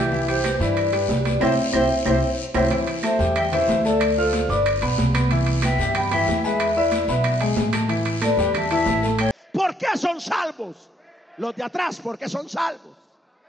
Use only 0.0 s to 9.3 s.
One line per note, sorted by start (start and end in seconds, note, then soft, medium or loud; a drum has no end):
0.00 0.54 C2 medium
0.00 0.26 G4 medium
0.00 0.27 B4 medium
0.12 0.39 E3 medium
0.12 0.39 E4 medium
0.12 0.39 E5 medium
0.12 high conga soft
0.12 long guiro medium
0.28 0.58 G4 medium
0.28 0.59 C5 medium
0.28 high conga soft
0.28 high timbale medium
0.44 0.58 G3 medium
0.44 0.58 G4 medium
0.44 0.58 B4 medium
0.44 high conga medium
0.44 high timbale medium
0.44 low timbale medium
0.44 short guiro medium
0.44 claves medium
0.60 1.05 G2 loud
0.60 0.87 E3 medium
0.60 0.87 E4 medium
0.60 1.38 B4 medium
0.60 1.39 D5 medium
0.60 0.87 E5 medium
0.60 high conga soft
0.60 short guiro medium
0.77 high conga soft
0.77 high timbale medium
0.77 long guiro medium
0.77 claves medium
0.92 1.19 G3 medium
0.92 1.19 G4 medium
0.92 1.20 B4 medium
0.92 high conga soft
0.92 high timbale medium
1.09 1.39 C2 medium
1.09 high conga medium
1.09 low timbale medium
1.09 short guiro medium
1.24 1.38 G3 medium
1.24 1.39 G4 medium
1.24 1.39 B4 medium
1.24 high conga medium
1.24 high timbale medium
1.24 short guiro medium
1.40 1.54 C2 medium
1.40 1.52 C4 loud
1.40 1.51 E4 medium
1.40 1.51 G4 medium
1.40 1.52 C5 loud
1.40 1.53 C5 medium
1.40 1.53 E5 medium
1.40 1.53 G5 medium
1.40 high conga medium
1.40 high timbale loud
1.40 long guiro loud
1.40 claves medium
1.73 1.86 C2 medium
1.73 1.84 C4 medium
1.73 1.84 E4 medium
1.73 1.84 G4 medium
1.73 1.84 C5 medium
1.73 1.85 C5 loud
1.73 1.85 E5 medium
1.73 1.85 G5 loud
1.73 high conga medium
1.73 high timbale medium
1.73 long guiro loud
1.73 claves loud
2.06 2.18 C2 medium
2.06 2.16 C4 medium
2.06 2.16 E4 medium
2.06 2.16 G4 medium
2.06 2.17 C5 medium
2.06 2.18 C5 medium
2.06 2.18 E5 medium
2.06 2.18 G5 medium
2.06 high conga medium
2.06 high timbale medium
2.06 long guiro medium
2.06 claves medium
2.54 2.67 C2 medium
2.54 2.65 C4 medium
2.54 2.65 E4 medium
2.54 2.66 G4 medium
2.54 2.66 C5 medium
2.54 2.66 E5 medium
2.54 2.66 G5 loud
2.54 high conga medium
2.54 high timbale loud
2.54 long guiro medium
2.54 claves medium
2.71 2.98 E3 medium
2.71 2.98 E4 medium
2.71 2.98 E5 medium
2.71 high conga soft
2.71 high timbale medium
2.71 long guiro medium
2.87 high timbale medium
3.03 3.17 A3 medium
3.03 3.17 A4 medium
3.03 3.34 C5 medium
3.03 3.37 E5 loud
3.03 3.17 A5 medium
3.03 high conga medium
3.03 high timbale medium
3.03 low timbale soft
3.03 short guiro medium
3.03 claves medium
3.19 3.65 E2 loud
3.19 3.46 G3 medium
3.19 3.46 G4 medium
3.19 3.46 G5 medium
3.19 high conga soft
3.19 short guiro medium
3.36 3.42 E5 loud
3.36 3.44 G5 loud
3.36 high conga soft
3.36 low conga medium
3.36 high timbale medium
3.36 long guiro medium
3.36 claves medium
3.52 3.79 E3 medium
3.52 3.79 E4 medium
3.52 3.82 C5 medium
3.52 3.86 E5 medium
3.52 3.79 E5 medium
3.52 high conga soft
3.52 low conga medium
3.52 high timbale medium
3.68 4.44 D2 medium
3.68 high conga medium
3.68 low timbale medium
3.68 short guiro medium
3.85 4.11 A3 medium
3.85 4.15 A4 medium
3.85 4.12 A4 medium
3.85 4.18 D5 medium
3.85 4.12 A5 medium
3.85 high conga soft
3.85 short guiro medium
4.00 high conga soft
4.00 high timbale loud
4.00 long guiro medium
4.00 claves medium
4.17 4.44 F4 medium
4.17 4.47 A4 medium
4.17 4.51 C5 medium
4.17 4.44 F5 medium
4.17 4.44 F6 medium
4.33 high conga loud
4.33 high timbale medium
4.33 low timbale soft
4.33 short guiro medium
4.49 4.79 G1 loud
4.49 4.76 D4 medium
4.49 4.79 B4 medium
4.49 4.76 D5 medium
4.49 4.80 D5 medium
4.49 4.76 D6 medium
4.49 high conga soft
4.49 short guiro medium
4.66 high conga soft
4.66 high timbale medium
4.66 long guiro medium
4.66 claves medium
4.82 4.97 B1 medium
4.82 5.09 B3 medium
4.82 5.09 B4 medium
4.82 5.09 B5 medium
4.82 high conga soft
4.82 high timbale medium
4.98 5.73 C2 medium
4.98 high conga medium
4.98 low timbale medium
4.98 short guiro medium
5.14 5.28 B3 medium
5.14 5.28 B4 medium
5.14 5.28 B5 medium
5.14 high conga medium
5.14 high timbale loud
5.14 short guiro medium
5.14 claves medium
5.31 5.58 E3 medium
5.31 5.58 E4 medium
5.31 5.58 E5 medium
5.31 high conga soft
5.31 high timbale medium
5.31 long guiro medium
5.46 high conga soft
5.46 high timbale medium
5.62 5.76 B3 medium
5.62 5.76 B4 medium
5.62 5.93 E5 medium
5.62 5.94 G5 loud
5.62 5.76 B5 medium
5.62 high conga loud
5.62 high timbale medium
5.62 low timbale medium
5.62 short guiro medium
5.62 claves medium
5.78 6.24 G2 loud
5.78 6.06 G3 medium
5.78 6.06 G4 medium
5.78 6.06 G5 medium
5.78 high conga soft
5.78 short guiro medium
5.95 6.11 G5 loud
5.95 6.11 B5 medium
5.95 high conga soft
5.95 low conga medium
5.95 high timbale medium
5.95 long guiro medium
5.95 claves medium
6.11 6.38 E3 medium
6.11 6.39 E4 medium
6.11 6.42 E5 medium
6.11 6.39 E5 medium
6.11 6.45 G5 medium
6.11 high conga soft
6.11 low conga medium
6.11 high timbale medium
6.27 7.03 E2 medium
6.27 high conga medium
6.27 low timbale medium
6.27 short guiro medium
6.43 6.70 G#3 medium
6.43 6.71 G#4 medium
6.43 6.74 B4 medium
6.43 6.74 E5 loud
6.43 6.71 G#5 medium
6.43 high conga soft
6.43 short guiro medium
6.60 high conga soft
6.60 high timbale medium
6.60 long guiro medium
6.60 claves medium
6.75 7.03 E4 medium
6.75 7.06 B4 medium
6.75 7.06 D5 medium
6.75 7.03 E5 medium
6.75 7.03 E6 medium
6.75 high conga soft
6.91 high conga loud
6.91 high timbale medium
6.91 low timbale soft
6.91 short guiro medium
7.08 7.53 B1 loud
7.08 7.35 B3 medium
7.08 7.35 B4 medium
7.08 7.39 B4 medium
7.08 7.39 E5 medium
7.08 7.35 B5 medium
7.08 high conga soft
7.08 short guiro medium
7.24 high conga soft
7.24 high timbale medium
7.24 long guiro medium
7.24 claves medium
7.41 7.67 G#3 medium
7.41 7.67 G#4 medium
7.41 7.68 G#5 medium
7.41 high conga soft
7.41 high timbale medium
7.56 8.32 A1 medium
7.56 high conga medium
7.56 low timbale medium
7.56 short guiro medium
7.73 7.86 A3 medium
7.73 7.87 A4 medium
7.73 7.87 A5 medium
7.73 high conga medium
7.73 high timbale loud
7.73 short guiro medium
7.73 claves medium
7.89 8.15 E3 medium
7.89 8.15 E4 medium
7.89 8.16 E5 medium
7.89 high conga soft
7.89 high timbale medium
7.89 long guiro medium
8.06 high conga soft
8.06 high timbale medium
8.21 8.35 A3 medium
8.21 8.35 A4 medium
8.21 8.53 B4 medium
8.21 8.53 D5 loud
8.21 8.35 A5 medium
8.21 high conga loud
8.21 high timbale medium
8.21 low timbale medium
8.21 short guiro medium
8.21 claves medium
8.37 8.82 E2 medium
8.37 8.64 G3 medium
8.37 8.65 G4 medium
8.37 8.65 G5 medium
8.37 high conga soft
8.37 short guiro medium
8.54 8.70 E5 medium
8.54 8.71 A5 loud
8.54 high conga soft
8.54 low conga medium
8.54 high timbale medium
8.54 long guiro medium
8.54 claves medium
8.70 8.97 E3 medium
8.70 8.97 E4 medium
8.70 9.01 E5 loud
8.70 8.98 E5 medium
8.70 9.01 A5 loud
8.70 high conga soft
8.70 high timbale medium
8.86 9.31 A1 loud
8.86 high conga medium
8.86 low timbale medium
8.86 short guiro medium
9.03 9.29 A3 medium
9.03 9.29 A4 medium
9.03 9.30 A5 medium
9.03 high conga soft
9.03 short guiro medium
9.19 9.31 C#5 medium
9.19 9.31 G5 loud
9.19 high conga soft
9.19 high timbale loud
9.19 long guiro medium
9.19 claves medium